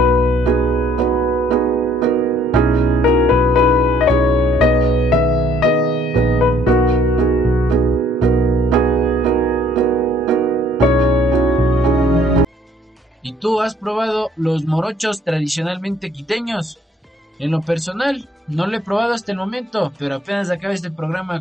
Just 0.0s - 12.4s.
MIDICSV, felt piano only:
0, 0, Header, 1, 2, 480
1, 0, Start_track
1, 0, Key_signature, 5, "major"
1, 0, Tempo, 1034483
1, 1175, Time_signature, 4, 2, 24, 8
1, 5776, End_track
2, 0, Start_track
2, 0, Title_t, "Felt piano"
2, 0, Program_c, 0, 0
2, 0, Control_c, 0, 64, 127
2, 0, Note_on_c, 0, 59, 58
2, 0, Note_on_c, 0, 63, 54
2, 0, Note_on_c, 0, 66, 50
2, 0, Note_on_c, 0, 70, 60
2, 0, Note_on_c, 0, 71, 65
2, 0, Note_on_c, 0, 73, 66
2, 202, Note_off_c, 0, 59, 0
2, 204, Note_off_c, 0, 63, 0
2, 205, Note_off_c, 0, 66, 0
2, 207, Note_off_c, 0, 71, 0
2, 212, Note_on_c, 0, 59, 72
2, 216, Note_on_c, 0, 63, 62
2, 218, Note_on_c, 0, 66, 67
2, 220, Note_on_c, 0, 68, 77
2, 442, Note_off_c, 0, 59, 0
2, 443, Note_off_c, 0, 63, 0
2, 444, Note_off_c, 0, 66, 0
2, 446, Note_off_c, 0, 68, 0
2, 454, Note_on_c, 0, 59, 58
2, 455, Note_on_c, 0, 63, 54
2, 460, Note_on_c, 0, 66, 56
2, 463, Note_on_c, 0, 71, 67
2, 682, Note_off_c, 0, 59, 0
2, 683, Note_off_c, 0, 63, 0
2, 686, Note_off_c, 0, 66, 0
2, 687, Note_off_c, 0, 71, 0
2, 698, Note_on_c, 0, 59, 70
2, 700, Note_on_c, 0, 63, 64
2, 702, Note_on_c, 0, 66, 64
2, 707, Note_on_c, 0, 68, 69
2, 925, Note_off_c, 0, 59, 0
2, 926, Note_off_c, 0, 63, 0
2, 927, Note_off_c, 0, 66, 0
2, 929, Note_off_c, 0, 68, 0
2, 935, Note_on_c, 0, 59, 72
2, 938, Note_on_c, 0, 63, 67
2, 942, Note_on_c, 0, 66, 66
2, 946, Note_off_c, 0, 70, 0
2, 946, Note_on_c, 0, 70, 80
2, 1163, Note_off_c, 0, 59, 0
2, 1165, Note_off_c, 0, 63, 0
2, 1166, Note_off_c, 0, 66, 0
2, 1168, Note_off_c, 0, 70, 0
2, 1177, Note_on_c, 0, 61, 88
2, 1178, Note_on_c, 0, 63, 84
2, 1182, Control_c, 0, 64, 0
2, 1182, Note_on_c, 0, 47, 60
2, 1184, Note_on_c, 0, 64, 84
2, 1186, Note_off_c, 0, 73, 0
2, 1188, Note_on_c, 0, 68, 101
2, 1259, Control_c, 0, 64, 127
2, 1404, Note_off_c, 0, 61, 0
2, 1405, Note_off_c, 0, 63, 0
2, 1408, Note_off_c, 0, 64, 0
2, 1409, Note_off_c, 0, 68, 0
2, 1418, Note_on_c, 0, 61, 57
2, 1422, Note_on_c, 0, 63, 52
2, 1424, Note_on_c, 0, 64, 53
2, 1427, Note_on_c, 0, 66, 64
2, 1644, Note_off_c, 0, 61, 0
2, 1647, Note_off_c, 0, 63, 0
2, 1648, Note_off_c, 0, 64, 0
2, 1649, Note_off_c, 0, 66, 0
2, 1656, Note_on_c, 0, 61, 57
2, 1660, Note_on_c, 0, 63, 54
2, 1664, Note_on_c, 0, 64, 55
2, 1665, Note_on_c, 0, 68, 64
2, 1880, Note_off_c, 0, 47, 0
2, 1884, Note_off_c, 0, 61, 0
2, 1885, Note_off_c, 0, 63, 0
2, 1888, Note_off_c, 0, 64, 0
2, 1888, Note_off_c, 0, 68, 0
2, 1897, Note_on_c, 0, 61, 53
2, 1901, Note_on_c, 0, 63, 53
2, 1902, Note_on_c, 0, 64, 53
2, 1906, Note_on_c, 0, 68, 67
2, 2124, Note_off_c, 0, 61, 0
2, 2126, Note_off_c, 0, 63, 0
2, 2127, Note_off_c, 0, 64, 0
2, 2129, Note_off_c, 0, 68, 0
2, 2140, Note_on_c, 0, 59, 69
2, 2140, Note_on_c, 0, 63, 68
2, 2141, Control_c, 0, 64, 0
2, 2143, Note_on_c, 0, 47, 50
2, 2145, Note_on_c, 0, 68, 67
2, 2147, Note_on_c, 0, 71, 78
2, 2218, Control_c, 0, 64, 127
2, 2366, Note_off_c, 0, 59, 0
2, 2366, Note_off_c, 0, 63, 0
2, 2368, Note_off_c, 0, 68, 0
2, 2369, Note_off_c, 0, 71, 0
2, 2376, Note_on_c, 0, 59, 63
2, 2378, Note_on_c, 0, 51, 57
2, 2382, Note_on_c, 0, 68, 54
2, 2385, Note_on_c, 0, 71, 65
2, 2604, Note_off_c, 0, 59, 0
2, 2605, Note_off_c, 0, 51, 0
2, 2607, Note_off_c, 0, 68, 0
2, 2608, Note_off_c, 0, 71, 0
2, 2616, Note_on_c, 0, 59, 57
2, 2618, Note_on_c, 0, 63, 52
2, 2622, Note_on_c, 0, 68, 55
2, 2626, Note_on_c, 0, 71, 66
2, 2840, Note_off_c, 0, 47, 0
2, 2844, Note_off_c, 0, 59, 0
2, 2844, Note_off_c, 0, 63, 0
2, 2847, Note_off_c, 0, 68, 0
2, 2849, Note_off_c, 0, 71, 0
2, 2851, Note_on_c, 0, 59, 63
2, 2856, Note_on_c, 0, 63, 59
2, 2857, Note_on_c, 0, 68, 56
2, 2860, Note_on_c, 0, 71, 71
2, 3081, Note_off_c, 0, 59, 0
2, 3084, Note_off_c, 0, 63, 0
2, 3084, Note_off_c, 0, 68, 0
2, 3085, Note_off_c, 0, 71, 0
2, 3092, Note_on_c, 0, 59, 72
2, 3094, Note_on_c, 0, 63, 68
2, 3099, Note_on_c, 0, 66, 67
2, 3100, Note_on_c, 0, 70, 80
2, 3101, Control_c, 0, 64, 0
2, 3179, Control_c, 0, 64, 127
2, 3322, Note_off_c, 0, 59, 0
2, 3323, Note_off_c, 0, 63, 0
2, 3325, Note_off_c, 0, 66, 0
2, 3326, Note_off_c, 0, 70, 0
2, 3329, Note_on_c, 0, 59, 57
2, 3332, Note_on_c, 0, 63, 50
2, 3335, Note_on_c, 0, 66, 52
2, 3337, Note_on_c, 0, 68, 63
2, 3560, Note_off_c, 0, 59, 0
2, 3561, Note_off_c, 0, 63, 0
2, 3563, Note_off_c, 0, 66, 0
2, 3564, Note_off_c, 0, 68, 0
2, 3572, Note_on_c, 0, 59, 61
2, 3575, Note_on_c, 0, 63, 51
2, 3579, Note_on_c, 0, 66, 55
2, 3581, Note_on_c, 0, 68, 63
2, 3801, Note_off_c, 0, 59, 0
2, 3803, Note_off_c, 0, 63, 0
2, 3805, Note_off_c, 0, 66, 0
2, 3806, Note_off_c, 0, 68, 0
2, 3811, Note_on_c, 0, 59, 65
2, 3813, Note_on_c, 0, 63, 62
2, 3816, Note_on_c, 0, 66, 63
2, 3818, Note_on_c, 0, 70, 76
2, 4037, Note_off_c, 0, 59, 0
2, 4040, Note_off_c, 0, 63, 0
2, 4043, Note_off_c, 0, 66, 0
2, 4044, Note_on_c, 0, 59, 89
2, 4045, Note_off_c, 0, 70, 0
2, 4047, Note_on_c, 0, 63, 76
2, 4050, Note_on_c, 0, 66, 80
2, 4054, Note_on_c, 0, 68, 95
2, 4278, Note_off_c, 0, 59, 0
2, 4279, Note_off_c, 0, 63, 0
2, 4281, Note_off_c, 0, 66, 0
2, 4282, Note_off_c, 0, 68, 0
2, 4288, Note_on_c, 0, 59, 70
2, 4292, Note_on_c, 0, 63, 66
2, 4295, Note_on_c, 0, 66, 65
2, 4298, Note_on_c, 0, 70, 79
2, 4519, Note_off_c, 0, 59, 0
2, 4522, Note_off_c, 0, 63, 0
2, 4523, Note_off_c, 0, 66, 0
2, 4524, Note_off_c, 0, 70, 0
2, 4527, Note_on_c, 0, 59, 68
2, 4532, Note_on_c, 0, 63, 59
2, 4534, Note_on_c, 0, 66, 63
2, 4538, Note_on_c, 0, 70, 71
2, 4759, Note_off_c, 0, 59, 0
2, 4762, Note_off_c, 0, 63, 0
2, 4762, Note_off_c, 0, 66, 0
2, 4765, Note_off_c, 0, 70, 0
2, 4768, Note_on_c, 0, 59, 71
2, 4769, Note_on_c, 0, 63, 68
2, 4772, Note_on_c, 0, 66, 67
2, 4775, Note_on_c, 0, 70, 78
2, 4999, Note_off_c, 0, 59, 0
2, 5000, Note_off_c, 0, 63, 0
2, 5002, Note_off_c, 0, 66, 0
2, 5003, Note_off_c, 0, 70, 0
2, 5010, Note_on_c, 0, 61, 71
2, 5013, Note_on_c, 0, 47, 48
2, 5013, Note_on_c, 0, 63, 66
2, 5016, Note_on_c, 0, 64, 64
2, 5017, Note_on_c, 0, 68, 77
2, 5022, Control_c, 0, 64, 0
2, 5090, Control_c, 0, 64, 127
2, 5241, Note_off_c, 0, 61, 0
2, 5242, Note_off_c, 0, 63, 0
2, 5243, Note_off_c, 0, 64, 0
2, 5244, Note_off_c, 0, 68, 0
2, 5250, Note_on_c, 0, 61, 59
2, 5253, Note_on_c, 0, 63, 49
2, 5256, Note_on_c, 0, 64, 51
2, 5258, Note_on_c, 0, 66, 62
2, 5480, Note_off_c, 0, 61, 0
2, 5482, Note_off_c, 0, 63, 0
2, 5484, Note_off_c, 0, 64, 0
2, 5484, Note_off_c, 0, 66, 0
2, 5493, Note_on_c, 0, 61, 57
2, 5496, Note_on_c, 0, 63, 51
2, 5497, Note_on_c, 0, 64, 53
2, 5500, Note_on_c, 0, 68, 65
2, 5716, Note_off_c, 0, 47, 0
2, 5722, Note_off_c, 0, 61, 0
2, 5723, Note_off_c, 0, 63, 0
2, 5724, Note_off_c, 0, 64, 0
2, 5725, Note_off_c, 0, 68, 0
2, 5733, Note_on_c, 0, 61, 66
2, 5736, Note_on_c, 0, 63, 61
2, 5741, Note_on_c, 0, 64, 63
2, 5745, Note_on_c, 0, 68, 74
2, 5776, Note_off_c, 0, 61, 0
2, 5776, Note_off_c, 0, 63, 0
2, 5776, Note_off_c, 0, 64, 0
2, 5776, Note_off_c, 0, 68, 0
2, 5776, End_track
0, 0, End_of_file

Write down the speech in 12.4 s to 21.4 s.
¿Y tú has probado los morochos tradicionalmente quiteños? En lo personal, no lo he probado hasta el momento, pero apenas acabe este programa